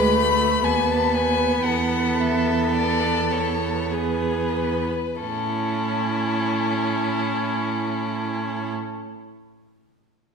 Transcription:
0, 0, Header, 1, 5, 480
1, 0, Start_track
1, 0, Key_signature, 3, "major"
1, 0, Tempo, 981997
1, 800, Time_signature, 3, 2, 24, 8
1, 800, Tempo, 1086957
1, 1280, Tempo, 1176471
1, 1760, Tempo, 1282051
1, 4171, End_track
2, 0, Start_track
2, 0, Title_t, "Violin"
2, 0, Program_c, 0, 40
2, 0, Note_on_c, 0, 83, 79
2, 313, Note_on_c, 0, 80, 74
2, 320, Note_off_c, 0, 83, 0
2, 446, Note_on_c, 0, 81, 62
2, 453, Note_off_c, 0, 80, 0
2, 560, Note_on_c, 0, 80, 72
2, 567, Note_off_c, 0, 81, 0
2, 801, Note_on_c, 0, 78, 61
2, 807, Note_off_c, 0, 80, 0
2, 1047, Note_on_c, 0, 76, 59
2, 1054, Note_off_c, 0, 78, 0
2, 1285, Note_off_c, 0, 76, 0
2, 1294, Note_on_c, 0, 74, 65
2, 1524, Note_on_c, 0, 73, 53
2, 1530, Note_off_c, 0, 74, 0
2, 1773, Note_on_c, 0, 71, 51
2, 1779, Note_off_c, 0, 73, 0
2, 2250, Note_off_c, 0, 71, 0
2, 2252, Note_on_c, 0, 69, 51
2, 3573, Note_off_c, 0, 69, 0
2, 4171, End_track
3, 0, Start_track
3, 0, Title_t, "Violin"
3, 0, Program_c, 1, 40
3, 0, Note_on_c, 1, 71, 61
3, 307, Note_off_c, 1, 71, 0
3, 311, Note_on_c, 1, 71, 50
3, 807, Note_on_c, 1, 69, 50
3, 813, Note_off_c, 1, 71, 0
3, 1763, Note_on_c, 1, 68, 38
3, 1769, Note_off_c, 1, 69, 0
3, 2140, Note_off_c, 1, 68, 0
3, 2247, Note_on_c, 1, 64, 41
3, 3567, Note_off_c, 1, 64, 0
3, 4171, End_track
4, 0, Start_track
4, 0, Title_t, "Viola"
4, 0, Program_c, 2, 41
4, 0, Note_on_c, 2, 56, 53
4, 72, Note_on_c, 2, 57, 52
4, 80, Note_off_c, 2, 56, 0
4, 306, Note_on_c, 2, 59, 50
4, 313, Note_off_c, 2, 57, 0
4, 1757, Note_off_c, 2, 59, 0
4, 1764, Note_on_c, 2, 59, 37
4, 2133, Note_off_c, 2, 59, 0
4, 2250, Note_on_c, 2, 61, 45
4, 3571, Note_off_c, 2, 61, 0
4, 4171, End_track
5, 0, Start_track
5, 0, Title_t, "Cello"
5, 0, Program_c, 3, 42
5, 0, Note_on_c, 3, 38, 54
5, 292, Note_off_c, 3, 38, 0
5, 312, Note_on_c, 3, 39, 51
5, 791, Note_off_c, 3, 39, 0
5, 798, Note_on_c, 3, 40, 46
5, 2122, Note_off_c, 3, 40, 0
5, 2249, Note_on_c, 3, 45, 44
5, 3570, Note_off_c, 3, 45, 0
5, 4171, End_track
0, 0, End_of_file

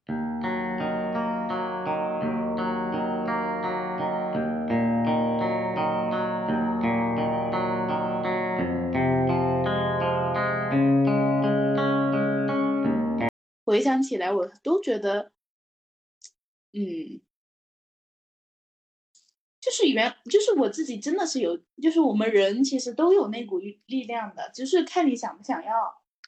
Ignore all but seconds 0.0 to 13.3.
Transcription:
0, 0, Header, 1, 2, 480
1, 0, Start_track
1, 0, Tempo, 709220
1, 61, Time_signature, 6, 3, 24, 8
1, 8993, End_track
2, 0, Start_track
2, 0, Title_t, "Clean electric guitar"
2, 0, Program_c, 0, 27
2, 60, Note_on_c, 0, 39, 36
2, 297, Note_on_c, 0, 54, 41
2, 543, Note_on_c, 0, 51, 40
2, 779, Note_on_c, 0, 58, 37
2, 1013, Note_off_c, 0, 54, 0
2, 1016, Note_on_c, 0, 54, 36
2, 1255, Note_off_c, 0, 51, 0
2, 1263, Note_on_c, 0, 51, 43
2, 1501, Note_off_c, 0, 39, 0
2, 1503, Note_on_c, 0, 39, 43
2, 1740, Note_off_c, 0, 54, 0
2, 1748, Note_on_c, 0, 54, 44
2, 1979, Note_off_c, 0, 51, 0
2, 1984, Note_off_c, 0, 58, 0
2, 1987, Note_on_c, 0, 51, 36
2, 2219, Note_on_c, 0, 58, 42
2, 2454, Note_off_c, 0, 54, 0
2, 2462, Note_on_c, 0, 54, 36
2, 2695, Note_off_c, 0, 51, 0
2, 2703, Note_on_c, 0, 51, 38
2, 2706, Note_off_c, 0, 39, 0
2, 2943, Note_off_c, 0, 58, 0
2, 2944, Note_off_c, 0, 54, 0
2, 2944, Note_on_c, 0, 39, 44
2, 2945, Note_off_c, 0, 51, 0
2, 3182, Note_on_c, 0, 46, 47
2, 3430, Note_on_c, 0, 51, 43
2, 3663, Note_on_c, 0, 54, 42
2, 3898, Note_off_c, 0, 51, 0
2, 3906, Note_on_c, 0, 51, 45
2, 4137, Note_off_c, 0, 54, 0
2, 4145, Note_on_c, 0, 54, 41
2, 4146, Note_off_c, 0, 39, 0
2, 4385, Note_off_c, 0, 46, 0
2, 4390, Note_on_c, 0, 39, 47
2, 4627, Note_on_c, 0, 46, 48
2, 4851, Note_off_c, 0, 51, 0
2, 4859, Note_on_c, 0, 51, 44
2, 5089, Note_off_c, 0, 54, 0
2, 5097, Note_on_c, 0, 54, 44
2, 5336, Note_off_c, 0, 51, 0
2, 5344, Note_on_c, 0, 51, 45
2, 5574, Note_off_c, 0, 54, 0
2, 5582, Note_on_c, 0, 54, 45
2, 5587, Note_off_c, 0, 39, 0
2, 5812, Note_on_c, 0, 41, 51
2, 5823, Note_off_c, 0, 54, 0
2, 5824, Note_off_c, 0, 51, 0
2, 5825, Note_off_c, 0, 46, 0
2, 6056, Note_on_c, 0, 48, 51
2, 6290, Note_on_c, 0, 53, 41
2, 6538, Note_on_c, 0, 56, 48
2, 6769, Note_off_c, 0, 53, 0
2, 6777, Note_on_c, 0, 53, 45
2, 7002, Note_off_c, 0, 56, 0
2, 7010, Note_on_c, 0, 56, 48
2, 7016, Note_off_c, 0, 41, 0
2, 7252, Note_off_c, 0, 48, 0
2, 7255, Note_on_c, 0, 49, 52
2, 7256, Note_off_c, 0, 56, 0
2, 7259, Note_off_c, 0, 53, 0
2, 7494, Note_on_c, 0, 56, 51
2, 7732, Note_off_c, 0, 56, 0
2, 7740, Note_on_c, 0, 56, 43
2, 7971, Note_on_c, 0, 61, 44
2, 8204, Note_off_c, 0, 56, 0
2, 8212, Note_on_c, 0, 56, 42
2, 8445, Note_off_c, 0, 61, 0
2, 8453, Note_on_c, 0, 61, 43
2, 8455, Note_off_c, 0, 49, 0
2, 8695, Note_off_c, 0, 56, 0
2, 8695, Note_off_c, 0, 61, 0
2, 8695, Note_on_c, 0, 39, 53
2, 8939, Note_on_c, 0, 46, 51
2, 8993, Note_off_c, 0, 39, 0
2, 8993, Note_off_c, 0, 46, 0
2, 8993, End_track
0, 0, End_of_file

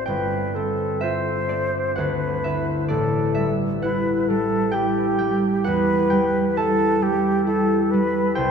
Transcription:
0, 0, Header, 1, 3, 480
1, 0, Start_track
1, 0, Tempo, 940439
1, 36, Time_signature, 3, 2, 24, 8
1, 1956, Tempo, 916031
1, 3396, Tempo, 892857
1, 4430, End_track
2, 0, Start_track
2, 0, Title_t, "Flute"
2, 0, Program_c, 0, 73
2, 38, Note_on_c, 0, 71, 60
2, 281, Note_on_c, 0, 69, 57
2, 288, Note_off_c, 0, 71, 0
2, 519, Note_on_c, 0, 72, 66
2, 527, Note_off_c, 0, 69, 0
2, 1006, Note_on_c, 0, 71, 70
2, 1014, Note_off_c, 0, 72, 0
2, 1469, Note_off_c, 0, 71, 0
2, 1472, Note_on_c, 0, 69, 64
2, 1807, Note_off_c, 0, 69, 0
2, 1947, Note_on_c, 0, 71, 68
2, 2194, Note_on_c, 0, 69, 61
2, 2202, Note_off_c, 0, 71, 0
2, 2430, Note_on_c, 0, 67, 72
2, 2438, Note_off_c, 0, 69, 0
2, 2907, Note_on_c, 0, 71, 69
2, 2915, Note_off_c, 0, 67, 0
2, 3393, Note_on_c, 0, 69, 70
2, 3401, Note_off_c, 0, 71, 0
2, 3637, Note_on_c, 0, 67, 64
2, 3645, Note_off_c, 0, 69, 0
2, 3865, Note_off_c, 0, 67, 0
2, 3868, Note_on_c, 0, 69, 74
2, 4111, Note_on_c, 0, 71, 70
2, 4119, Note_off_c, 0, 69, 0
2, 4348, Note_on_c, 0, 72, 75
2, 4356, Note_off_c, 0, 71, 0
2, 4430, Note_off_c, 0, 72, 0
2, 4430, End_track
3, 0, Start_track
3, 0, Title_t, "Harp"
3, 0, Program_c, 1, 46
3, 0, Note_on_c, 1, 33, 55
3, 0, Note_on_c, 1, 60, 47
3, 0, Note_on_c, 1, 66, 46
3, 0, Note_on_c, 1, 78, 77
3, 29, Note_on_c, 1, 79, 81
3, 38, Note_on_c, 1, 31, 59
3, 52, Note_off_c, 1, 78, 0
3, 55, Note_off_c, 1, 33, 0
3, 58, Note_off_c, 1, 66, 0
3, 279, Note_off_c, 1, 60, 0
3, 285, Note_on_c, 1, 60, 45
3, 514, Note_on_c, 1, 76, 85
3, 526, Note_on_c, 1, 65, 49
3, 761, Note_on_c, 1, 74, 64
3, 765, Note_off_c, 1, 60, 0
3, 772, Note_on_c, 1, 60, 44
3, 929, Note_off_c, 1, 76, 0
3, 998, Note_on_c, 1, 78, 84
3, 1010, Note_on_c, 1, 38, 60
3, 1021, Note_off_c, 1, 79, 0
3, 1026, Note_off_c, 1, 31, 0
3, 1027, Note_off_c, 1, 65, 0
3, 1028, Note_off_c, 1, 60, 0
3, 1246, Note_on_c, 1, 76, 85
3, 1252, Note_on_c, 1, 64, 46
3, 1255, Note_on_c, 1, 71, 50
3, 1466, Note_off_c, 1, 74, 0
3, 1472, Note_on_c, 1, 74, 78
3, 1481, Note_on_c, 1, 33, 63
3, 1495, Note_off_c, 1, 78, 0
3, 1501, Note_off_c, 1, 38, 0
3, 1701, Note_off_c, 1, 76, 0
3, 1707, Note_on_c, 1, 76, 81
3, 1718, Note_on_c, 1, 55, 48
3, 1881, Note_off_c, 1, 74, 0
3, 1952, Note_off_c, 1, 64, 0
3, 1952, Note_on_c, 1, 78, 82
3, 1959, Note_on_c, 1, 64, 54
3, 2194, Note_off_c, 1, 55, 0
3, 2200, Note_on_c, 1, 55, 50
3, 2419, Note_on_c, 1, 79, 91
3, 2421, Note_off_c, 1, 64, 0
3, 2428, Note_on_c, 1, 64, 53
3, 2658, Note_off_c, 1, 79, 0
3, 2665, Note_on_c, 1, 79, 92
3, 2670, Note_off_c, 1, 55, 0
3, 2677, Note_on_c, 1, 55, 52
3, 2766, Note_off_c, 1, 78, 0
3, 2905, Note_on_c, 1, 78, 90
3, 2918, Note_on_c, 1, 40, 67
3, 2934, Note_off_c, 1, 33, 0
3, 3138, Note_off_c, 1, 79, 0
3, 3144, Note_on_c, 1, 79, 96
3, 3148, Note_off_c, 1, 55, 0
3, 3155, Note_on_c, 1, 55, 52
3, 3279, Note_off_c, 1, 71, 0
3, 3391, Note_on_c, 1, 81, 91
3, 3392, Note_off_c, 1, 64, 0
3, 3398, Note_on_c, 1, 64, 55
3, 3625, Note_off_c, 1, 55, 0
3, 3631, Note_on_c, 1, 55, 51
3, 3754, Note_off_c, 1, 76, 0
3, 3866, Note_off_c, 1, 64, 0
3, 3872, Note_on_c, 1, 64, 58
3, 4118, Note_off_c, 1, 55, 0
3, 4124, Note_on_c, 1, 55, 55
3, 4343, Note_off_c, 1, 79, 0
3, 4349, Note_on_c, 1, 79, 96
3, 4360, Note_on_c, 1, 36, 65
3, 4370, Note_off_c, 1, 78, 0
3, 4372, Note_off_c, 1, 81, 0
3, 4373, Note_off_c, 1, 64, 0
3, 4376, Note_off_c, 1, 40, 0
3, 4430, Note_off_c, 1, 36, 0
3, 4430, Note_off_c, 1, 55, 0
3, 4430, Note_off_c, 1, 79, 0
3, 4430, End_track
0, 0, End_of_file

